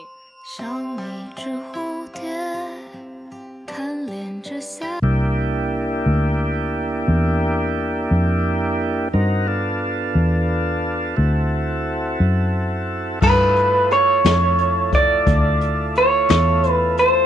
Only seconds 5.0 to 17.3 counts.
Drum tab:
CC |------------|------------|x-----------|
HH |------------|------------|-xxxxxxxxxxx|
SD |------------|------------|---o-----o--|
BD |------------|------------|o----oo-----|